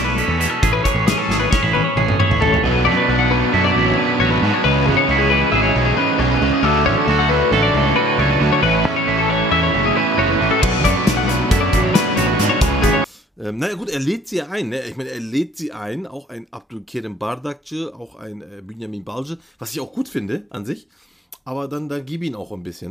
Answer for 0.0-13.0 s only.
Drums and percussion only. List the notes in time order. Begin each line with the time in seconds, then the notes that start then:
0.18 closed hi-hat
0.41 closed hi-hat
0.63 kick, closed hi-hat
0.85 kick, closed hi-hat
1.08 snare, closed hi-hat
1.30 snare
1.53 kick, snare
1.75 high tom
1.97 mid tom
2.08 mid tom
2.20 mid tom
2.31 floor tom
2.42 floor tom
2.54 floor tom
10.63 kick, crash
10.85 kick, closed hi-hat
11.07 snare, closed hi-hat
11.29 snare, closed hi-hat
11.51 kick, closed hi-hat
11.73 kick, closed hi-hat
11.95 snare, closed hi-hat
12.17 closed hi-hat
12.39 snare, closed hi-hat
12.61 kick, closed hi-hat
12.83 kick, closed hi-hat